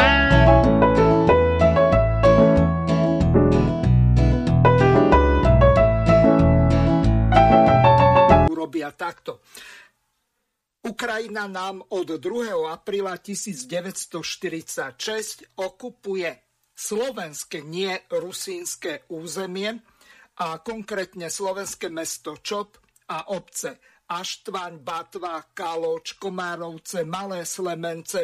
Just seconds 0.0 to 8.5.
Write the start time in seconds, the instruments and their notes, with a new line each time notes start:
0.00 upright bass C#2, steel-string acoustic guitar E2, clean electric guitar C#4, upright piano A5
0.15 upright piano C#5 E5 G#5
0.29 upright bass B1, steel-string acoustic guitar E3 A3 C#4 E4, upright piano C#5 E5 A5
0.46 steel-string acoustic guitar C#4 E4, upright piano C#5 E5 G#5
0.63 upright bass A1, steel-string acoustic guitar A2, upright piano E3 A3 C#4
0.82 upright piano B4
0.95 steel-string acoustic guitar E3 A3 C#4 E4, upright piano A4
1.11 steel-string acoustic guitar C#4 E4
1.27 upright bass E2, steel-string acoustic guitar E2, upright piano B4
1.59 steel-string acoustic guitar E3 A3 C#4 E4, upright piano E5
1.76 steel-string acoustic guitar C#4 E4, upright piano C#5
1.92 upright bass A1, steel-string acoustic guitar A2, upright piano E5
2.23 steel-string acoustic guitar E3 A3 C#4 E4, upright piano C#5
2.38 upright piano E3 A3 C#4, steel-string acoustic guitar E4
2.42 steel-string acoustic guitar C#4
2.56 upright bass E2, steel-string acoustic guitar E2
2.87 steel-string acoustic guitar E3 A3 C#4 E4
3.03 steel-string acoustic guitar C#4 E4
3.20 upright bass E1, steel-string acoustic guitar E2
3.34 upright piano F#3 G#3 D4
3.52 steel-string acoustic guitar D3 G#3 B3 E4
3.67 steel-string acoustic guitar B3 E4
3.83 upright bass B1, steel-string acoustic guitar B2
4.16 steel-string acoustic guitar D3 G#3 B3 E4
4.31 steel-string acoustic guitar B3 E4
4.47 upright bass E1, steel-string acoustic guitar E2
4.65 upright piano B4
4.78 steel-string acoustic guitar D3 G#3 B3 E4, upright piano G4
4.94 upright piano F#3 G#3 D4, steel-string acoustic guitar B3 E4
5.12 upright bass C#2, steel-string acoustic guitar F#2, upright piano B4
5.43 upright bass B1, steel-string acoustic guitar G#2, upright piano E5
5.61 upright piano C#5
5.76 upright bass A1, steel-string acoustic guitar A2, upright piano E5
6.06 steel-string acoustic guitar E3 A3 C#4 E4, upright piano E5
6.22 upright piano E3 A3 C#4, steel-string acoustic guitar C#4 E4
6.39 upright bass E1, steel-string acoustic guitar E2
6.70 steel-string acoustic guitar E3 A3 C#4 E4
6.87 steel-string acoustic guitar C#4 E4
7.03 upright bass A1, steel-string acoustic guitar A2
7.32 steel-string acoustic guitar E3 A3 C#4, upright piano E5 F#5
7.36 steel-string acoustic guitar E4, upright piano G5
7.50 upright piano E3 A3 C#4 E5 G5
7.66 upright bass E1, steel-string acoustic guitar G#2, upright piano E5 G5
7.84 upright piano C#5 A5
7.98 steel-string acoustic guitar F#2, upright piano C#5 A5
8.15 upright piano C#5 A5
8.28 upright bass E1, steel-string acoustic guitar E2, upright piano F#3 G#3 D4 E5 G#5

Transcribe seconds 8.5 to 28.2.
urobia takto. Ukrajina nám od 2. apríla 1946 okupuje slovenské, nie rusínske územie a konkrétne slovenské mesto Čop a obce Aštvaň, Batva, Kaloč, Komárovce, Malé Slemence,